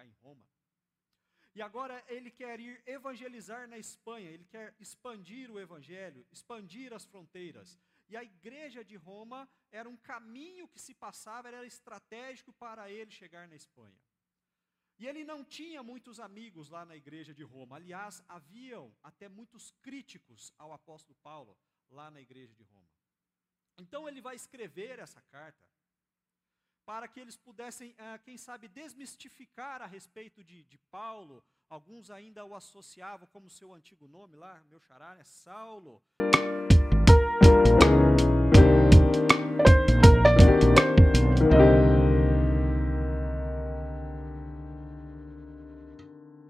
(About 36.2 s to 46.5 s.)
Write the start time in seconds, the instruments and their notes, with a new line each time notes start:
Already playing: upright piano G3 A#3 D4 F4 A#4, felt piano D5
36.33 cross-stick, closed hi-hat
36.70 kick, closed hi-hat
36.92 fretless electric bass G#1
37.07 felt piano A#4, kick, closed hi-hat
37.41 upright piano G3 A#3 D4 F4, kick, closed hi-hat
37.46 upright piano A#4
37.65 fretless electric bass A#1, closed hi-hat
37.77 fretless electric bass C#2, upright piano E3 B3 C#4 D#4, closed hi-hat
37.82 upright piano G#4, cross-stick
38.18 fretless electric bass B1, closed hi-hat
38.52 fretless electric bass C2, upright piano D#3 A#3 C4 D4, kick, closed hi-hat
38.57 upright piano G4
38.92 kick, closed hi-hat
39.14 closed hi-hat
39.29 cross-stick, closed hi-hat
39.59 felt piano D5
39.65 felt piano C5, kick, closed hi-hat
39.88 fretless electric bass A#1, closed hi-hat
40.03 felt piano A#4, kick, closed hi-hat
40.25 felt piano D5, cross-stick
40.36 upright piano D#3 A#3 C4 D4, kick
40.40 upright piano F#4, closed hi-hat
40.48 upright piano G4
40.61 fretless electric bass A#1, closed hi-hat
40.77 felt piano C5, cross-stick, closed hi-hat
40.98 kick
41.14 fretless electric bass B1, closed hi-hat
41.37 upright piano D#3, closed hi-hat
41.45 upright piano A#3
41.50 fretless electric bass C2, upright piano C4, felt piano D#5
41.55 upright piano D3
41.59 upright piano G4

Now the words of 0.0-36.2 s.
em Roma. E agora ele quer ir evangelizar na Espanha, ele quer expandir o evangelho, expandir as fronteiras. E a igreja de Roma era um caminho que se passava, era estratégico para ele chegar na Espanha. E ele não tinha muitos amigos lá na igreja de Roma. Aliás, haviam até muitos críticos ao apóstolo Paulo lá na igreja de Roma. Então ele vai escrever essa carta para que eles pudessem, ah, quem sabe, desmistificar a respeito de, de Paulo. Alguns ainda o associavam como seu antigo nome lá, meu xará é Saulo.